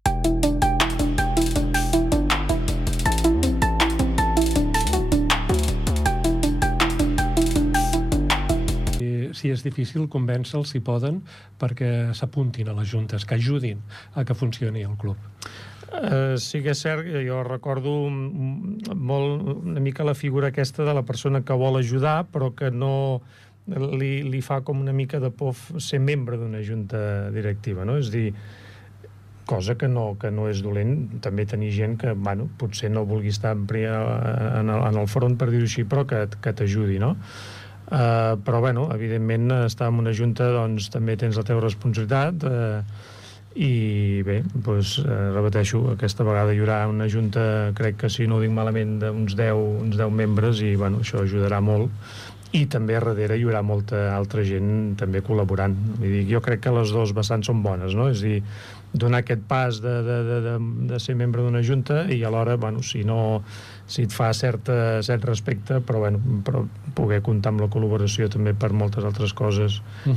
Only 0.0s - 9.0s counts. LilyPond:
<<
  \new Staff \with { instrumentName = "Synth pluck" } { \time 4/4 \key e \minor \tempo 4 = 160 g''8 e'8 d'8 g''8 e'8 d'8 g''8 e'8 | d'8 g''8 e'8 d'4 e'4. | a''8 e'8 c'8 a''8 e'8 c'8 a''8 e'8 | d'8 a''8 fis'8 d'4 fis'4. |
g''8 e'8 d'8 g''8 e'8 d'8 g''8 e'8 | d'8 g''8 e'8 d'4 e'4. | }
  \new Staff \with { instrumentName = "808-style bass" } { \clef bass \time 4/4 \key e \minor e,,4. e,,4 e,,8 e,,4 | e,,4. g,,4 e,,8 e,,8 e,,8 | a,,8. e,16. a,,16. a,,4 a,,8 a,,4 | d,,8. d,16. d,,16. d,,4 d,8 d,,8 d,8 |
e,,4. e,,4 e,,8 e,,4 | e,,4. g,,4 e,,8 e,,8 e,,8 | }
  \new DrumStaff \with { instrumentName = "Drums" } \drummode { \time 4/4 hh8 hh8 hh8 hh8 <hc hh>16 hh16 hh8 hh8 hh32 hh32 hh32 hh32 | hh8 hho8 hh8 hh8 <hc hh>8 hh8 \tuplet 3/2 { hh16 r16 r16 hh16 hh16 hh16 } | \tuplet 3/2 { hh16 hh16 hh16 hh16 r16 r16 } hh8 hh8 <hc hh>16 hh16 hh8 hh8 hh32 hh32 hh32 hh32 | \tuplet 3/2 { hh16 r16 r16 <hh hho>16 hh16 hh16 } hh8 hh8 <hc hh>8 hh32 hh32 hh32 hh32 hh8 hh16 hh16 |
hh8 hh8 hh8 hh8 <hc hh>16 hh16 hh8 hh8 hh32 hh32 hh32 hh32 | hh8 hho8 hh8 hh8 <hc hh>8 hh8 \tuplet 3/2 { hh16 r16 r16 hh16 hh16 r16 } | }
>>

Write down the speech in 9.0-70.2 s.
si és difícil convèncer-los, si poden, perquè s'apuntin a les juntes, que ajudin a que funcioni el club. Uh, sí que és cert, jo recordo molt una mica la figura aquesta de la persona que vol ajudar però que no, li, li fa com una mica de por ser membre d'una junta directiva, no? És dir, cosa que no, que no és dolent també tenir gent que, bueno, potser no vulgui estar en, en, el, en el front per dir-ho així, però que, que t'ajudi, no? Uh, però, bueno, evidentment, estar en una junta, doncs, també tens la teva responsabilitat, uh, i bé, doncs, eh, repeteixo, aquesta vegada hi haurà una junta, crec que si no ho dic malament, d'uns 10, uns 10 membres i bueno, això ajudarà molt i també a darrere hi haurà molta altra gent també col·laborant. Vull dir, jo crec que les dues vessants són bones, no? És dir, donar aquest pas de, de, de, de, de ser membre d'una junta i alhora, bueno, si no si et fa certa, cert respecte, però, bueno, però poder comptar amb la col·laboració també per moltes altres coses uh mhm.